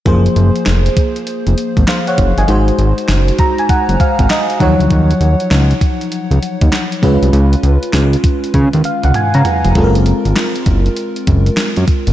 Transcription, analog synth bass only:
X:1
M:4/4
L:1/16
Q:"Swing 16ths" 1/4=99
K:Gblyd
V:1 name="Analog synth bass" clef=bass
G,,,2 G,,, z F,,,2 z3 F,,, z A,,, z2 G,,, =G,,, | A,,,2 A,,, z G,,,2 z3 G,,, z A,,, z2 E,, =D,, | E,,2 E,, z D,,2 z3 D,, z E,, z2 D,, C,, | D,,2 D,, z D,,2 z2 D, E,, z D,, z D, z F,,, |
G,,,3 A,,, z2 G,,,2 z2 G,,,2 z G,, z =G,,, |]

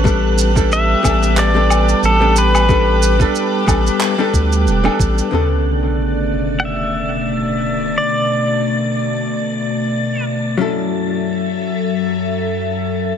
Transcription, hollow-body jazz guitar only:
X:1
M:4/4
L:1/16
Q:"Swing 16ths" 1/4=91
K:Bm
V:1 name="Hollow-body jazz guitar"
[G,B,DA]3 [G,B,DA]3 [G,B,DA]3 [G,B,DA]4 [G,B,DA]3 | [G,B,DA]3 [G,B,DA]3 [G,B,DA]3 [G,B,DA]4 [G,B,DA]3 | [C,D,B,A]16- | [C,D,B,A]16 |
[F,CEA]16 |]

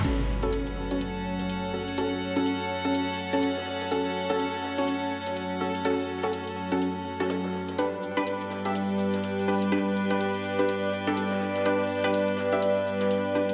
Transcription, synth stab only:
X:1
M:4/4
L:1/16
Q:"Swing 16ths" 1/4=124
K:F#phr
V:1 name="Synth stab"
[CFA]2 z [CFA]4 [CFc]2 z4 z [CFA] z | [CFA] z2 [CFA]4 [CFA] z3 [CFA]2 z3 | [CFA]2 z [CFA]4 [CFc]2 z4 z [CFA] z | [CFA] z2 [CFA]4 [CFA] z3 [CFA]2 z3 |
[DGB]2 z [DGB]4 [DGe]2 z4 z [DGB] z | [DGB] z2 [DGB]4 [DGB] z3 [DGA]2 z3 | [DGB]2 z [DGB]4 [DGe]2 z4 z [DGB] z |]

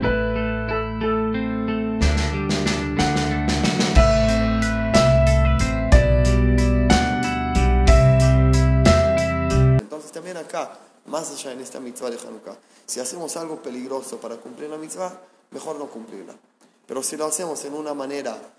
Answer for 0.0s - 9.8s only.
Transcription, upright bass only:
X:1
M:6/8
L:1/8
Q:3/8=61
K:Ador
V:1 name="Upright bass" clef=bass
A,,,6 | D,,3 D,,2 z | A,,,3 C,,2 A,,, | B,,,3 D,,2 B,,, |
C,,3 E,,2 C,, |]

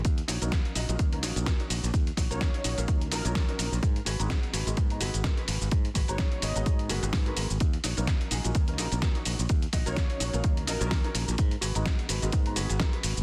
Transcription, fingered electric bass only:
X:1
M:4/4
L:1/16
Q:"Swing 16ths" 1/4=127
K:Ebm
V:1 name="Fingered electric bass" clef=bass
E,, z B,,, B,,, E,, z B,,, B,,, E,,2 B,,, B,,, E,, z B,,, B,,, | E,, z B,,, B,,, E,, z B,,, B,,, E,,2 B,,, B,,, E,, z B,,, B,,, | A,, z A,,, A,,, A,, z A,,, A,,, A,,2 A,,, A,,, z2 A,,, A,,, | A,, z A,,, A,,, A,, z A,,, A,,, A,,2 A,,, A,,, A,, z A,,, A,,, |
E,, z B,,, B,,, E,, z B,,, B,,, E,,2 B,,, B,,, E,, z B,,, B,,, | E,, z B,,, B,,, E,, z B,,, B,,, E,,2 B,,, B,,, E,, z B,,, B,,, | A,, z A,,, A,,, A,, z A,,, A,,, A,,2 A,,, A,,, A,, z A,,, A,,, |]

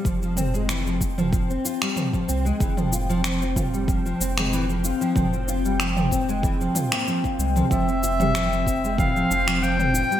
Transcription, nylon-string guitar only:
X:1
M:4/4
L:1/16
Q:"Swing 16ths" 1/4=94
K:Fm
V:1 name="Nylon-string guitar" clef=bass
F, F, C A, =E, F, F F, F, C F G, F, F, C A, | =E, F, F F, F, C F G, F, F, C A, E, F, F F, | F, C F G, F, F, C A, =E, F, F B, F, F A, F, | F, C F G, F, F, C A, =E, F, F F, F, C F G, |]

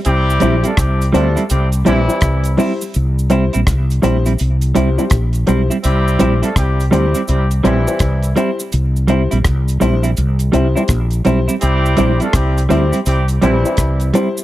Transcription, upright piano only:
X:1
M:4/4
L:1/16
Q:"Swing 16ths" 1/4=83
K:Cmix
V:1 name="Upright piano"
z2 [EGc] z3 [EGc] z3 [EGc] [EGc] z2 [EGc] z | z2 [EGc] z3 [EGc] z3 [EGc] [EGc] z2 [EGc] z | z2 [EGc] z3 [EGc] z3 [EGc] [EGc] z2 [EGc] z | z2 [EGc] z3 [EGc] z3 [EGc] [EGc] z2 [EGc] z |
z2 [EGc] z3 [EGc] z3 [EGc] [EGc] z2 [EGc] z |]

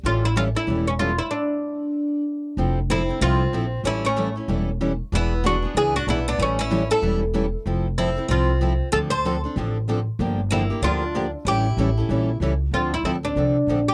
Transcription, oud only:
X:1
M:4/4
L:1/8
Q:"Swing" 1/4=189
K:Dm
V:1 name="Oud"
F E F E2 ^C F E | D6 z2 | z2 E2 F4 | E ^C2 z4 z |
E2 ^F2 ^G F E D | ^C E2 A2 z3 | z2 E2 F4 | A c2 z4 z |
z2 E2 F3 z | G6 z2 | F E E D4 G |]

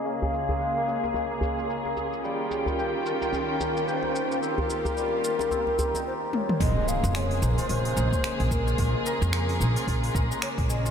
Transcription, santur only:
X:1
M:4/4
L:1/16
Q:"Swing 16ths" 1/4=110
K:Bbdor
V:1 name="Santur"
D A F B, A, B, A B, D B, D F B, B, A F | G, F D G, G B, F B, D F D B, G B, F B, | C F E B, G, B, F B, C B, C E z4 | A, A, A A, A, A B, F F A, A D A, A B, F |
F A, B F B A B, F F A, B A, B, B, D F |]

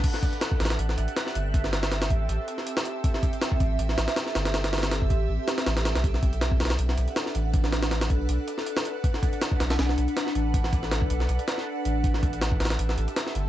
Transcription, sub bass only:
X:1
M:4/4
L:1/16
Q:"Swing 16ths" 1/4=160
K:Ador
V:1 name="Sub bass" clef=bass
z6 A,,,2 A,,,2 A,,, z3 G,,,2- | G,,,6 A,,,2 A,,, z6 z | z6 A,,,2 A,,,2 A,,, z3 G,,,2- | G,,,6 A,,,2 A,,, z3 A,,,3 B,,,- |
B,,,6 B,,,2 B,,,2 B,,, z3 A,,,2- | A,,,6 B,,,2 B,,, z6 z | z6 B,,,2 B,,,2 B,,, z3 A,,,2- | A,,,6 B,,,2 B,,, z4 z A,,,2- |
A,,,6 A,,,2 A,,,2 A,,, z3 G,,,2 |]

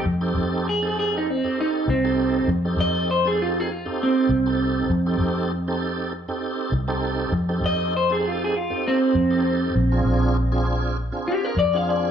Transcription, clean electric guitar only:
X:1
M:4/4
L:1/16
Q:"Swing 16ths" 1/4=99
K:Fmix
V:1 name="Clean electric guitar"
z4 _A2 A E C2 E2 C4 | z2 e2 c _A F A F2 C6- | C6 z8 z2 | z2 e2 c _A F A F2 C6- |
C6 z4 G B d f d2 |]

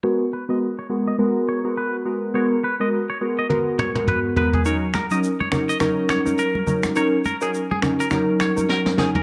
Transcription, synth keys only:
X:1
M:4/4
L:1/16
Q:"Swing 16ths" 1/4=104
K:G#m
V:1 name="Synth keys"
[G,B,FA] z2 [G,B,FA] z2 [G,B,FA] z [G,B,FA]3 [G,B,FA]3 [G,B,FA]2 | [G,B,FA] z2 [G,B,FA] z2 [G,B,FA] z [G,B,FA]3 [G,B,FA]3 [G,B,FA]2 | [F,CDA] z2 [F,CDA] z2 [F,CDA] z [F,CDA]3 [F,CDA]3 [F,CDA]2 | [F,CDA] z2 [F,CDA] z2 [F,CDA] z [F,CDA]3 [F,CDA]3 [F,CDA]2 |]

